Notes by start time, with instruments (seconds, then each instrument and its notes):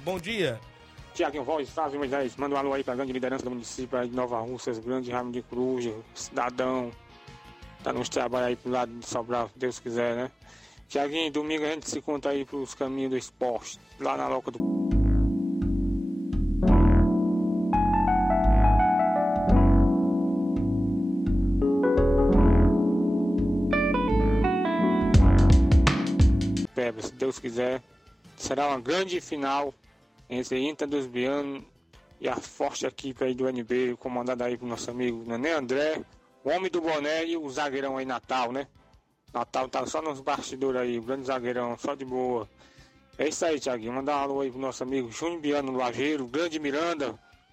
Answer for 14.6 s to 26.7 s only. Already playing: tine electric piano F#3 G#3 B3 C#4 E4
14.91 upright bass G#1
15.62 upright bass F#1
16.33 upright bass D#1
16.62 tine electric piano F#3 A3
16.67 upright bass E1, tine electric piano B3 D4
16.72 tine electric piano E4
17.73 upright bass F#1, tine electric piano G#5
17.93 tine electric piano A5
18.08 tine electric piano F#5
18.30 tine electric piano E5
18.44 upright bass G#1
18.64 tine electric piano G#5
18.80 tine electric piano F#5
18.99 tine electric piano E5
19.16 tine electric piano D5
19.36 upright bass F1
19.47 upright bass F#1, tine electric piano F#3 G#3
19.52 tine electric piano B3 C#4
19.56 tine electric piano E4
20.56 upright bass G#1
21.27 upright bass F#1
21.62 tine electric piano C#4 G#4
21.84 tine electric piano F#4 B4
21.97 upright bass D#1, tine electric piano G#4 C#5
22.18 tine electric piano C#4 G#4
22.29 upright bass E1, tine electric piano F#3 G#3
22.33 tine electric piano B3 D4
22.37 tine electric piano A3 E4
23.38 upright bass F#1
23.73 clean electric guitar D5
23.94 clean electric guitar B4
24.08 upright bass G#1, clean electric guitar A4
24.44 clean electric guitar F#4
24.65 clean electric guitar E4
24.79 tine electric piano F#3 A3 B3 D4
24.83 tine electric piano F#4
25.01 upright bass F1
25.14 upright bass F#1, tine electric piano F#3 G#3, kick, closed hi-hat
25.18 tine electric piano B3 C#4
25.22 tine electric piano E4
25.38 closed hi-hat
25.50 kick, closed hi-hat
25.72 kick, closed hi-hat
25.87 finger snap, snare, closed hi-hat
26.07 closed hi-hat
26.20 upright bass G#1, kick, closed hi-hat
26.41 closed hi-hat
26.57 closed hi-hat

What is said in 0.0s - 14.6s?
Bom dia. Tiaguinho Voz, Flávio Moisés, manda um alô aí pra grande liderança do município aí de Nova Russas, grande Ramo de Cruz, cidadão. Tá nos trabalhos aí pro lado de Sobral, se Deus quiser, né? Tiaguinho, domingo a gente se conta aí pros caminhos do esporte, lá na Loca do